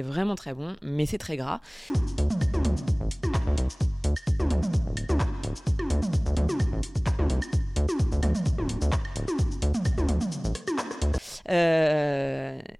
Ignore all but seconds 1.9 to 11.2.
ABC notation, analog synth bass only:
X:1
M:4/4
L:1/16
Q:"Swing 16ths" 1/4=129
K:Cmix
V:1 name="Analog synth bass" clef=bass
z2 D,, z2 D,, D,, z2 A,,, z3 D,, C,, z | z2 D,, z2 D,, D,, z2 D,,,2 D,, z2 D,,, z | z2 D,, z2 D,, D,, z2 A,,, z3 D,, C,, z | z2 D,, z2 D,, D,, z2 D,,,2 D,, z2 D,,, z |
z2 D,, z2 D,, D,, z2 A,,, z4 D,, C,, |]